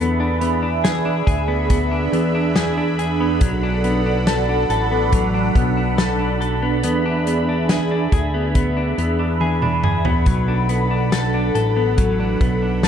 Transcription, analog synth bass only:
0.00 E2
1.27 D2
2.13 E2
3.41 B1
4.70 A1
5.55 B1
6.84 E2
8.12 D2
8.98 E2
10.26 B1
11.55 A1
12.41 B1

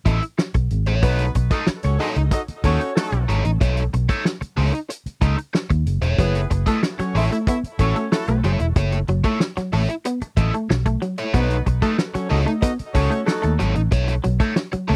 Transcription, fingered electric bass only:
0.06 A1
0.55 B1
0.71 G#1
0.87 A1
1.03 B1
1.35 B1
1.68 muted fingered electric bass stroke
1.84 C#2
2.16 C#2
2.48 muted fingered electric bass stroke
2.64 D#2
3.12 B1
3.29 G#1
3.45 A1
3.61 B1
3.94 B1
4.41 muted fingered electric bass stroke
4.58 C#2
5.06 muted fingered electric bass stroke
5.22 C#2
5.70 D#2
5.86 F#1
6.02 E1
6.19 F#1
6.51 F#1
6.99 muted fingered electric bass stroke
7.15 A1
7.64 muted fingered electric bass stroke
7.79 A1
8.28 B1
8.44 F#1
8.60 E1
8.76 F#1
9.08 F#1
9.57 muted fingered electric bass stroke
9.73 A1
10.22 muted fingered electric bass stroke
10.37 A1
10.70 B1
11.34 B1
11.67 B1
12.15 muted fingered electric bass stroke
12.31 C#2
12.80 muted fingered electric bass stroke
12.95 C#2
13.44 D#2
13.61 G#1
13.76 A1
13.92 B1
14.25 B1
14.74 muted fingered electric bass stroke
14.90 C#2

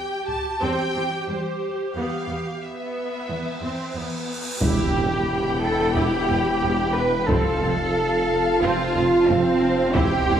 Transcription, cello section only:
0.62 E2
0.95 E2
1.28 E2
1.95 E2
2.28 E2
3.28 E2
3.62 E2
3.95 E2
4.61 G4
5.62 A4
5.95 G4
6.95 B4
7.28 A4
8.62 F4
9.29 C4
9.95 G4

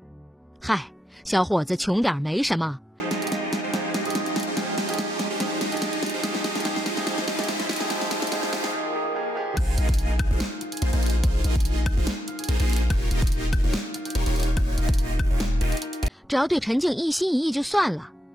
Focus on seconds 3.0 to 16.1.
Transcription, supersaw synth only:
3.11 G#3 D#4 F4 G4 D#5
3.64 G#3 D#4 F4 G4 C5
3.74 G#3 D#4 F4 G4 C5
3.94 G#3 D#4 F4 G4 D#5
4.47 G#3 D#4 F4 G4 C5
4.57 G#3 D#4 F4 G4 C5
4.78 G#3 D#4 F4 G4 D#5
5.30 G#3 D#4 F4 G4 C5
5.40 G#3 D#4 F4 G4 C5
5.61 G#3 D#4 F4 G4 D#5
6.14 G#3 D#4 F4 G4 C5
6.23 G#3 D#4 F4 G4 C5
6.44 G#3 D#4 F4 G4 D#5
6.65 G#3 D#4 F4 G4 C5
6.86 G#3 D#4 F4 G4 D#5
7.07 G#3 D#4 F4 G4 C5
7.28 G#3 D#4 F4 G4 D#5
7.48 G#3 D#4 F4 G4 C5
7.69 G#3 D#4 F4 G4 D#5
7.90 G#3 D#4 F4 G4 C5
8.11 G#3 D#4 F4 G4 C5
8.32 G#3 D#4 F4 G4 C5
8.53 G#3 D#4 F4 G4 C5
9.57 A#3 D#4 F4 G#4 C5
9.78 A#3 D#4 F4 G#4 D#5
10.31 A#3 D#4 F4 G#4 C5
10.82 A#3 D#4 F4 G#4 C5
10.93 A#3 D#4 F4 G#4 C5
11.24 A#3 D#4 F4 G#4 C5
11.44 A#3 D#4 F4 G#4 D#5
11.97 A#3 D#4 F4 G#4 C5
12.49 A#3 D#4 F4 G#4 C5
12.60 A#3 D#4 F4 G#4 C5
12.90 A#3 D#4 F4 G4 C#5
13.11 A#3 D#4 F4 G4 D#5
13.64 A#3 D#4 F4 G4 C#5
14.15 A#3 D#4 F4 G4 C#5
14.26 A#3 D#4 F4 G4 C#5
14.57 A#3 D#4 F4 G4 C#5
14.78 A#3 D#4 F4 G4 D#5
15.30 A#3 D#4 F4 G4 C#5
15.61 A#3 D#4 F4 G4 D#5
16.03 A#3 D#4 F4 G4 D#5

